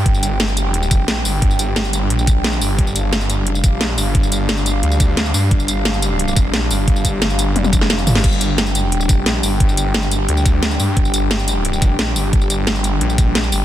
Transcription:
Already playing: analog synth pad G3 D4 G4 G5
0.06 detuned saw bass G1, kick, closed hi-hat
0.14 tambourine
0.23 closed hi-hat, tambourine
0.40 snare, closed hi-hat
0.48 tambourine
0.57 closed hi-hat, tambourine
0.74 closed hi-hat
0.83 tambourine
0.91 detuned saw bass F1, kick, closed hi-hat, tambourine
1.08 detuned saw bass A#1, snare, closed hi-hat
1.25 detuned saw bass G1, open hi-hat, tambourine
1.42 kick, closed hi-hat
1.51 tambourine
1.59 detuned saw bass G1, closed hi-hat, tambourine
1.76 snare, closed hi-hat
1.85 tambourine
1.93 closed hi-hat, tambourine
2.10 detuned saw bass A#1, closed hi-hat
2.19 tambourine
2.27 kick, closed hi-hat, tambourine
2.44 snare, closed hi-hat
2.53 tambourine
2.61 detuned saw bass G1, open hi-hat, tambourine
2.78 detuned saw bass G1, analog synth pad F5, kick, closed hi-hat
2.87 tambourine
2.96 closed hi-hat, tambourine
3.13 snare, closed hi-hat
3.21 tambourine
3.30 closed hi-hat, tambourine
3.37 detuned saw bass F#1
3.47 closed hi-hat
3.55 tambourine
3.64 detuned saw bass F1, kick, closed hi-hat, tambourine
3.81 detuned saw bass A#1, snare, closed hi-hat
3.98 detuned saw bass G1, open hi-hat, tambourine
4.15 kick, closed hi-hat
4.23 tambourine
4.32 detuned saw bass G1, closed hi-hat, tambourine
4.49 snare, closed hi-hat
4.57 tambourine
4.66 closed hi-hat, tambourine
4.83 detuned saw bass D2, closed hi-hat
4.92 tambourine
5.00 kick, closed hi-hat, tambourine
5.17 snare, closed hi-hat
5.26 tambourine
5.34 detuned saw bass G2, open hi-hat, tambourine
5.51 detuned saw bass G1, kick, closed hi-hat
5.60 tambourine
5.68 closed hi-hat, tambourine
5.85 snare, closed hi-hat
5.94 tambourine
6.02 closed hi-hat, tambourine
6.19 closed hi-hat
6.28 tambourine
6.36 detuned saw bass F1, kick, closed hi-hat, tambourine
6.53 detuned saw bass A#1, snare, closed hi-hat
6.71 detuned saw bass G1, open hi-hat, tambourine
6.88 kick, closed hi-hat
6.96 tambourine
7.05 detuned saw bass G1, kick, closed hi-hat, tambourine
7.22 snare, closed hi-hat
7.30 tambourine
7.39 closed hi-hat, tambourine
7.56 detuned saw bass F1, closed hi-hat, high tom
7.64 high tom, tambourine
7.73 kick, closed hi-hat, tambourine
7.81 snare
7.90 snare, closed hi-hat
7.98 tambourine
8.07 detuned saw bass G1, mid tom, open hi-hat, tambourine
8.15 snare
8.24 detuned saw bass G1, analog synth pad G5, kick, closed hi-hat, crash
8.32 tambourine
8.41 closed hi-hat, tambourine
8.58 snare, closed hi-hat
8.67 tambourine
8.75 closed hi-hat, tambourine
8.92 closed hi-hat
9.01 tambourine
9.09 detuned saw bass F1, kick, closed hi-hat, tambourine
9.26 detuned saw bass A#1, snare, closed hi-hat
9.43 detuned saw bass G1, open hi-hat, tambourine
9.60 kick, closed hi-hat
9.69 tambourine
9.77 detuned saw bass G1, closed hi-hat, tambourine
9.94 snare, closed hi-hat
10.03 tambourine
10.11 closed hi-hat, tambourine
10.29 detuned saw bass D2, closed hi-hat
10.37 tambourine
10.46 kick, closed hi-hat, tambourine
10.63 snare, closed hi-hat
10.71 tambourine
10.80 detuned saw bass G2, open hi-hat, tambourine
10.97 detuned saw bass G1, kick, closed hi-hat
11.05 tambourine
11.14 closed hi-hat, tambourine
11.31 snare, closed hi-hat
11.39 tambourine
11.48 closed hi-hat, tambourine
11.65 closed hi-hat
11.73 tambourine
11.82 detuned saw bass F1, kick, closed hi-hat, tambourine
11.99 detuned saw bass A#1, snare, closed hi-hat
12.16 detuned saw bass G1, open hi-hat, tambourine
12.33 kick, closed hi-hat
12.42 tambourine
12.50 detuned saw bass G1, closed hi-hat, tambourine
12.67 snare, closed hi-hat
12.76 tambourine
12.84 closed hi-hat, tambourine
13.01 detuned saw bass A#1, closed hi-hat
13.10 tambourine
13.18 kick, closed hi-hat, tambourine
13.35 snare, closed hi-hat
13.44 tambourine
13.52 detuned saw bass G1, open hi-hat, tambourine

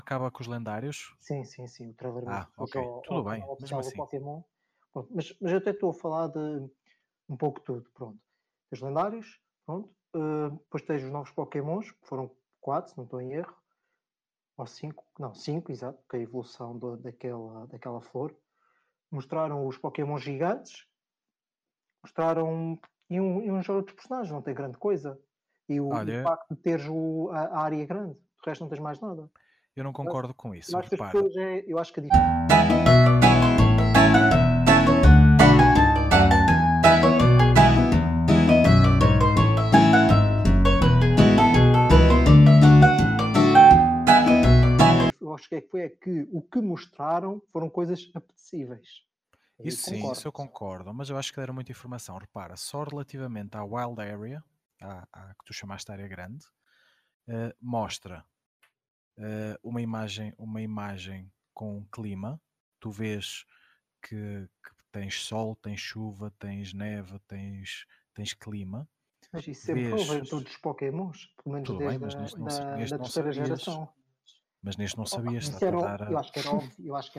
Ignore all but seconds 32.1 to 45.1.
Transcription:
32.13 upright bass E2, steel-string acoustic guitar E2
32.49 steel-string acoustic guitar E3 G#3 B3 E4, mandolin B3 E4 B4 G#5
32.70 steel-string acoustic guitar B3 E4, mandolin D#5
32.86 upright bass B1, steel-string acoustic guitar B2, mandolin E5
33.06 mandolin D5
33.22 steel-string acoustic guitar E3 G#3 B3 E4, mandolin B3 E4 B4 C#5 G#5
33.42 mandolin C5
33.58 upright bass A1, steel-string acoustic guitar A2, mandolin C#5
33.78 mandolin E5
33.94 steel-string acoustic guitar E3 A3 C#4 E4, mandolin A3 E4 C#5 G#5 A5
34.14 steel-string acoustic guitar C#4 E4, mandolin F#5
34.31 upright bass E1, steel-string acoustic guitar E2, mandolin E5
34.66 steel-string acoustic guitar E3 A3 C#4 E4, mandolin A3 E4 C#5 A5
34.86 steel-string acoustic guitar C#4 E4, mandolin C#5
35.03 upright bass D2, steel-string acoustic guitar D3, mandolin F#5
35.39 upright bass B1, steel-string acoustic guitar D3 A3 D4 F#4, mandolin A3 F#4 D5 F#5 B5
35.59 steel-string acoustic guitar D4 F#4, mandolin G#5
35.75 upright bass C#2, steel-string acoustic guitar G#2, mandolin A5
35.96 mandolin D5
36.11 upright bass D2, steel-string acoustic guitar F#2, mandolin A3 F#4 D5 F#5
36.31 mandolin A5
36.48 upright bass E2, steel-string acoustic guitar E2, mandolin G#5
36.83 steel-string acoustic guitar E3 G#3 B3 E4, mandolin B3 E4 B4 E5 G#5
37.03 steel-string acoustic guitar B3 E4, mandolin C#5
37.20 upright bass B1, steel-string acoustic guitar B2, mandolin D5
37.39 mandolin G#4
37.55 steel-string acoustic guitar E3 G#3 B3 E4, mandolin B3 E4 B4 G#5
37.76 steel-string acoustic guitar B3 E4
37.92 steel-string acoustic guitar E2, upright bass E2
38.28 steel-string acoustic guitar E3 G#3 B3 E4
38.47 steel-string acoustic guitar B3 E4, mandolin D#5
38.64 upright bass B1, steel-string acoustic guitar F#2, mandolin E5
38.84 mandolin D5
39.01 steel-string acoustic guitar G#2, mandolin C#5
39.21 mandolin C5
39.36 upright bass A1, steel-string acoustic guitar A2, mandolin C#5
39.57 mandolin E5
39.72 steel-string acoustic guitar E3 A3 C#4 E4, mandolin G#5
39.93 mandolin F#5
40.09 upright bass G#1, steel-string acoustic guitar G#2, mandolin E5
40.45 upright bass F#1, steel-string acoustic guitar F#2
40.65 mandolin C#5
40.81 upright bass E1, steel-string acoustic guitar E2, mandolin B4
41.01 mandolin G#4
41.17 upright bass A1, steel-string acoustic guitar E3 G#3 B3 E4, mandolin F#4
41.37 steel-string acoustic guitar B3 E4, mandolin A4
41.54 upright bass B1, steel-string acoustic guitar B2, mandolin G#4
41.74 mandolin A4
41.90 upright bass C#2, steel-string acoustic guitar E3 G#3 B3 E4, mandolin B4
42.09 steel-string acoustic guitar B3 E4, mandolin C5
42.26 upright bass D2, steel-string acoustic guitar D3, mandolin D5
42.46 mandolin E5
42.61 steel-string acoustic guitar D3 A3 D4 F#4, mandolin F#5
42.81 steel-string acoustic guitar D4 F#4, mandolin F#5
42.98 upright bass A1, steel-string acoustic guitar A2
43.19 mandolin D5
43.34 steel-string acoustic guitar D3 A3 D4 F#4, mandolin E5
43.55 mandolin G5
43.71 steel-string acoustic guitar E2, upright bass E2
44.07 steel-string acoustic guitar E3 G#3 B3 E4, mandolin B3 E4 B4 G#5
44.26 steel-string acoustic guitar B3 E4, mandolin D#5
44.43 upright bass B1, steel-string acoustic guitar B2, mandolin E5
44.63 mandolin D5
44.79 steel-string acoustic guitar E3 G#3 B3 E4, mandolin B3 E4 B4 C#5 G#5
45.00 mandolin C5

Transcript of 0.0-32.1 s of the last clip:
acaba com os lendários? Sim, sim, sim, o trailer ah, mesmo. ok, ao, tudo ao, bem, ao mesmo assim. Pokémon. Pronto, mas, mas eu até estou a falar de um pouco tudo, pronto. Os lendários, pronto. Uh, depois tens os novos Pokémons, que foram quatro, se não estou em erro. Ou cinco, não, cinco, exato, que é a evolução do, daquela, daquela flor. Mostraram os Pokémon gigantes, mostraram e um, e jogo de personagens, não tem grande coisa. E o, Olha, facto de teres o, a, a, área grande, o resto não tens mais nada. Eu não concordo com isso. Eu acho, que é, eu acho que,